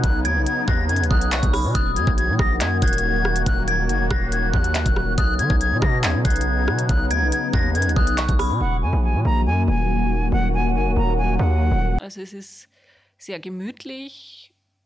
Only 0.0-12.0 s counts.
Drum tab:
HH |x-----------x-----------x-----------------------x---x---x---------x-----x-----x-----o-----------|x-----------x-----------x-----------------------x-----------x--x--x--x--------------------x-----|x-----------x-----------x-----------------------x-----------------x-----x-----x-----------------|x-----------x-----------x-----------------------x-----------x--x--x--x--------------------x-----|
CP |------------------------------------------------------------------------x-----------------------|------------------------------------------------x-----------------------------------------------|------------------------------------------------------------------------x-----------------------|------------------------------------------------x-----------------------------------------------|
SD |------------------------------------------------------------------------------------r-----------|------------------------------------r-----------------------------------------------r-----------|------------------------------------r-----------------------------------------------r-----------|------------------------------------r-----------------------------------------------r-----------|
BD |o-----------------------------------o-----------------------o-----------------o-----------------|o-----------------o-----------------o-----------------------o-----------------------------------|o-----------------------------------o-----------------------o-----------------o-----------------|o-----------------o-----------------o-----------------------o-----------------------------------|

HH |x-----------x-----------x-----------------------x---x---x---------x-----x-----x-----o-----------|------------------------------------------------------------------------------------------------|------------------------------------------------------------------------------------------------|
CP |------------------------------------------------------------------------x-----------------------|------------------------------------------------------------------------------------------------|------------------------------------------------------------------------------------------------|
SD |------------------------------------------------------------------------------------r-----------|------------------------------------------------------------------------------------------------|------------------------------------------------------------------------------------------------|
BD |o-----------------------------------o-----------------------o-----------------o-----------------|------------------------------------------------------------------------------------------------|------------------------------------------------------------------------------------------------|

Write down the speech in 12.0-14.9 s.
Also es ist sehr gemütlich,